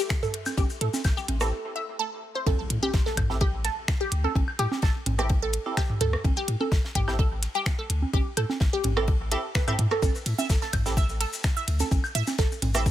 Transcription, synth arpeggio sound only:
0.23 0.26 A4 medium
0.57 0.59 G4 loud
0.81 0.84 A4 medium
1.17 1.19 G4 loud
1.41 1.44 A4 medium
1.76 1.78 E5 loud
1.99 2.02 A4 loud
2.35 2.38 C5 medium
2.47 2.50 A4 medium
2.83 2.85 G4 loud
3.06 3.09 A4 medium
3.41 3.43 G4 loud
3.65 3.68 A4 medium
4.01 4.03 G4 loud
4.24 4.27 A4 medium
4.59 4.61 G4 loud
4.83 4.86 A4 medium
5.19 5.21 G4 loud
5.42 5.45 A4 medium
5.77 5.79 G4 loud
6.01 6.04 A4 medium
6.37 6.39 G4 loud
6.61 6.63 A4 medium
6.95 6.97 G4 loud
7.19 7.22 A4 medium
7.55 7.57 G4 loud
7.79 7.82 A4 medium
8.13 8.15 G4 loud
8.37 8.40 A4 medium
8.73 8.75 G4 loud
8.97 9.00 A4 medium
9.32 9.36 E5 medium
9.55 9.60 B4 medium
9.68 9.71 E5 loud
9.91 9.96 A4 medium
10.02 10.06 A4 medium
10.38 10.43 E5 loud
10.62 10.65 A4 medium
10.97 11.02 E5 loud
11.21 11.24 A4 medium
11.57 11.61 E5 loud
11.80 11.83 A4 medium
12.15 12.20 E5 loud
12.39 12.42 A4 medium
12.75 12.79 E5 loud

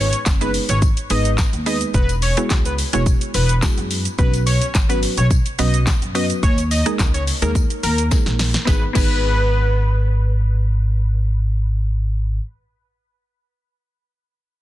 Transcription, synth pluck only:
0.00 0.12 G#3 medium
0.00 0.12 B3 medium
0.00 0.12 D#4 medium
0.00 0.12 G#4 medium
0.00 0.12 B4 medium
0.41 0.81 G#3 medium
0.41 0.81 B3 medium
0.41 0.81 D#4 medium
0.41 0.81 G#4 medium
0.41 0.81 B4 medium
1.10 1.43 G#3 medium
1.10 1.43 B3 medium
1.10 1.43 D#4 medium
1.10 1.44 G#4 medium
1.10 1.44 B4 medium
1.66 1.94 G#3 medium
1.66 1.94 B3 medium
1.66 1.94 D#4 medium
1.66 1.95 G#4 medium
1.66 1.95 B4 medium
2.37 2.70 G#3 medium
2.37 2.70 B3 medium
2.37 2.70 E4 medium
2.37 2.70 F#4 medium
2.37 2.70 G#4 loud
2.93 3.33 G#3 medium
2.93 3.34 B3 medium
2.93 3.34 E4 medium
2.93 3.34 F#4 medium
2.93 3.34 G#4 medium
3.62 3.96 G#3 medium
3.62 3.96 B3 medium
3.62 3.96 E4 medium
3.62 3.96 F#4 medium
3.62 3.96 G#4 medium
4.19 4.60 F#3 medium
4.19 4.60 B3 medium
4.19 4.60 C#4 medium
4.19 4.60 F#4 medium
4.19 4.61 B4 medium
4.89 5.30 F#3 medium
4.89 5.30 B3 medium
4.89 5.30 C#4 medium
4.89 5.30 F#4 medium
4.89 5.30 B4 medium
5.59 5.92 F#3 medium
5.59 5.92 B3 medium
5.59 5.92 C#4 medium
5.59 5.92 F#4 medium
5.59 5.92 B4 medium
6.15 6.43 F#3 medium
6.15 6.43 B3 medium
6.15 6.43 C#4 medium
6.15 6.43 F#4 medium
6.15 6.43 B4 loud
6.86 7.18 G#3 medium
6.86 7.18 A#3 medium
6.86 7.18 D#4 medium
6.86 7.18 G#4 medium
6.86 7.19 A#4 loud
7.42 7.82 G#3 medium
7.42 7.82 A#3 medium
7.42 7.82 D#4 medium
7.42 7.82 G#4 medium
7.42 7.82 A#4 medium
8.11 8.44 G#3 medium
8.11 8.44 A#3 medium
8.11 8.44 D#4 medium
8.11 8.44 G#4 medium
8.11 8.44 A#4 medium
8.65 8.82 B3 medium
8.65 8.83 D#4 medium
8.65 8.84 G#4 medium
8.69 8.85 B4 loud
8.93 12.37 B3 medium
8.93 12.37 D#4 medium
8.93 12.38 G#4 medium
8.97 12.39 B4 loud

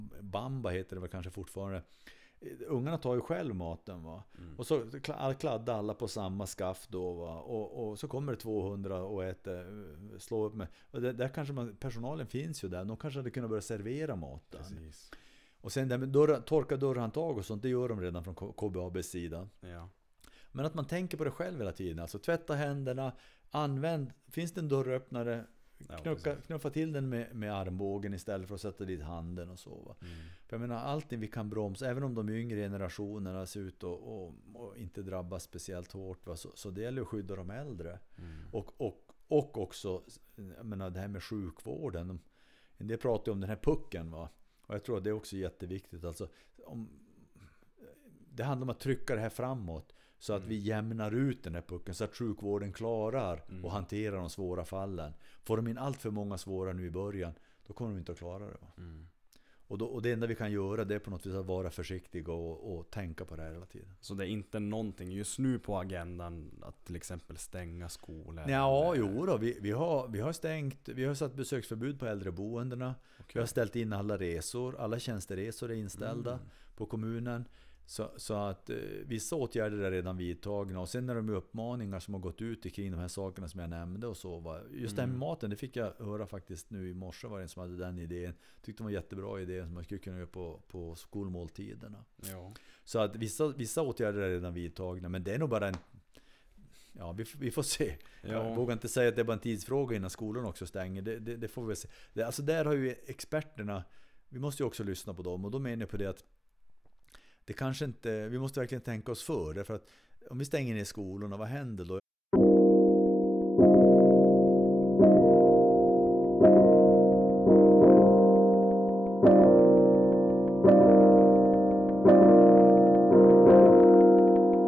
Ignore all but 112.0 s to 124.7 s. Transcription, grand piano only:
112.33 113.56 G3 medium
112.33 113.57 C4 medium
112.33 113.58 D#4 medium
112.38 113.58 F4 medium
112.38 113.59 A#4 medium
113.58 113.72 G3 medium
113.58 113.74 C4 medium
113.58 113.75 D#4 medium
113.58 113.76 F4 medium
113.58 113.76 D#5 loud
113.74 114.97 G3 medium
113.74 114.98 C4 medium
113.74 114.99 D#4 medium
113.79 114.99 F4 medium
113.79 115.00 A#4 medium
114.99 115.14 G3 medium
114.99 115.15 C4 medium
114.99 115.16 D#4 medium
114.99 115.17 F4 medium
114.99 115.17 D#5 loud
115.15 116.38 G3 medium
115.15 116.39 C4 medium
115.15 116.40 D#4 medium
115.20 116.41 F4 medium
115.20 116.41 A#4 medium
116.40 116.55 G3 medium
116.40 116.56 C4 medium
116.40 116.57 D#4 medium
116.40 116.58 F4 medium
116.40 116.58 D#5 loud
116.56 117.44 G3 medium
116.56 117.45 C4 medium
116.56 117.46 D#4 medium
116.61 117.47 F4 medium
116.61 117.48 A#4 medium
117.46 117.80 G3 medium
117.46 117.81 C4 medium
117.46 117.81 D#4 medium
117.46 117.81 F4 medium
117.46 117.82 A#4 medium
117.81 117.96 G3 medium
117.81 117.98 C4 medium
117.81 117.98 D#4 medium
117.81 117.99 F4 medium
117.81 117.99 C5 medium
117.98 119.21 G3 medium
117.98 119.21 C4 medium
117.98 119.22 D#4 medium
118.02 119.23 F4 medium
118.02 119.24 A#4 medium
119.23 119.38 G3 medium
119.23 119.39 C4 medium
119.23 119.40 D#4 medium
119.23 119.40 F4 medium
119.23 119.41 D5 loud
119.39 120.62 G3 medium
119.39 120.63 C4 medium
119.39 120.63 D#4 medium
119.44 120.64 F4 medium
119.44 120.65 A#4 medium
120.64 120.79 G3 medium
120.64 120.80 C4 medium
120.64 120.81 D#4 medium
120.64 120.81 F4 medium
120.64 120.82 D5 loud
120.80 122.03 G3 medium
120.80 122.04 C4 medium
120.80 122.05 D#4 medium
120.85 122.05 F4 medium
120.85 122.06 A#4 medium
122.05 122.19 G3 medium
122.05 122.21 C4 medium
122.05 122.22 D#4 medium
122.05 122.22 F4 medium
122.05 122.23 D5 loud
122.21 123.09 G3 medium
122.21 123.10 C4 medium
122.21 123.11 D#4 medium
122.26 123.11 F4 medium
122.26 123.12 A#4 medium
123.11 123.44 G3 medium
123.11 123.45 C4 medium
123.11 123.46 D#4 medium
123.11 123.46 F4 medium
123.11 123.46 A#4 medium
123.46 123.61 G3 medium
123.46 123.62 C4 medium
123.46 123.63 D#4 medium
123.46 123.64 F4 medium
123.46 123.64 C5 medium
123.62 124.68 G3 medium
123.62 124.68 C4 medium
123.62 124.68 D#4 medium
123.67 124.68 F4 medium
123.67 124.68 A#4 medium

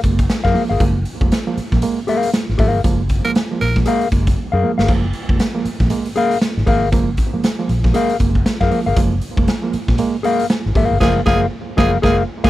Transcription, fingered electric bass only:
0.04 0.26 F#1 loud
0.45 0.54 F#2 medium
0.70 0.79 G1 medium
0.81 1.02 F#1 loud
1.21 1.30 F1 medium
1.57 muted fingered electric bass stroke medium
1.72 1.81 A#1 loud
2.49 2.58 G#1 medium
2.59 2.75 G#1 medium
2.75 2.83 G1 loud
2.85 3.20 F#1 loud
3.62 3.83 A#1 medium
4.12 4.34 F#1 medium
4.53 4.62 F#2 loud
4.79 4.89 G1 medium
4.89 5.11 F#1 loud
5.29 5.38 F1 medium
5.65 muted fingered electric bass stroke soft
5.80 5.89 A#1 loud
6.57 6.66 G#1 medium
6.67 6.83 G#1 medium
6.83 6.93 G1 medium
6.93 7.15 F#1 loud
7.34 muted fingered electric bass stroke soft
7.69 7.91 A#1 medium
8.20 8.42 F#1 loud
8.61 8.70 F#2 loud
8.87 8.95 G1 medium
8.97 9.19 F#1 loud
9.38 9.47 F1 medium
9.74 muted fingered electric bass stroke soft
9.88 9.97 A#1 medium
10.66 10.75 G#1 loud
10.75 10.89 G#1 medium
10.91 11.00 G1 medium
11.01 11.19 F#1 loud
11.27 11.45 F#1 loud
11.78 11.96 F#1 loud
12.04 12.22 F#1 medium
12.44 12.50 F#1 loud

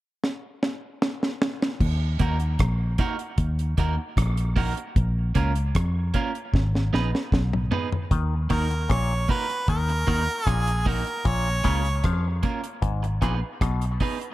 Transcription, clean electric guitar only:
2.19 2.36 A#3 medium
2.19 2.36 D#4 medium
2.19 2.37 F#4 medium
2.19 2.37 A#4 medium
2.99 3.15 A#3 medium
2.99 3.15 D#4 medium
2.99 3.16 F#4 medium
2.99 3.16 A#4 medium
3.78 3.94 A#3 medium
3.78 3.94 D#4 medium
3.78 3.95 F#4 medium
3.78 3.95 A#4 medium
4.56 4.73 A#3 loud
4.56 4.73 D#4 medium
4.56 4.73 F#4 loud
4.56 4.74 A#4 loud
5.35 5.51 A#3 medium
5.35 5.52 C#4 medium
5.35 5.52 F4 medium
5.35 5.52 A#4 loud
6.14 6.30 A#3 medium
6.14 6.31 C#4 medium
6.14 6.31 F4 medium
6.14 6.31 A#4 medium
6.93 7.09 B3 medium
6.93 7.09 D#4 medium
6.93 7.10 G#4 medium
6.93 7.10 B4 loud
7.71 7.88 B3 medium
7.71 7.88 D#4 medium
7.71 7.88 G#4 medium
7.71 7.89 B4 loud
8.50 8.66 A#3 medium
8.50 8.67 D#4 medium
8.50 8.67 F#4 medium
8.50 8.67 A#4 medium
9.29 9.45 A#3 medium
9.29 9.45 D#4 medium
9.29 9.46 F#4 medium
9.29 9.46 A#4 medium
9.49 muted clean electric guitar stroke soft
9.89 muted clean electric guitar stroke soft
10.07 10.24 A#3 medium
10.07 10.24 D#4 medium
10.07 10.24 F#4 medium
10.07 10.25 A#4 medium
10.86 11.02 A#3 medium
10.86 11.03 D#4 loud
10.86 11.03 F#4 medium
10.86 11.03 A#4 medium
11.64 11.81 A#3 medium
11.64 11.81 C#4 medium
11.64 11.81 F4 medium
11.64 11.82 A#4 medium
12.43 12.60 A#3 medium
12.43 12.60 C#4 medium
12.43 12.60 F4 medium
12.43 12.61 A#4 medium
12.64 muted clean electric guitar stroke soft
13.03 muted clean electric guitar stroke soft
13.22 13.38 B3 medium
13.22 13.38 D#4 medium
13.22 13.39 G#4 medium
13.22 13.39 B4 medium
14.01 14.17 B3 medium
14.01 14.17 D#4 medium
14.01 14.18 G#4 medium
14.01 14.18 B4 loud

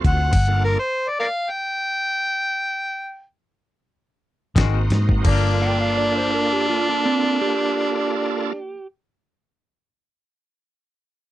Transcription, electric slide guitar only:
5.62 5.80 G5 medium
5.81 5.96 F5 medium
5.98 6.16 D5 medium
6.18 6.32 C5 medium
6.34 6.52 A#4 medium
6.52 6.67 G4 medium
6.70 6.87 F4 medium
6.89 7.03 D4 medium
7.05 7.38 C4 medium
7.41 8.86 G4 medium

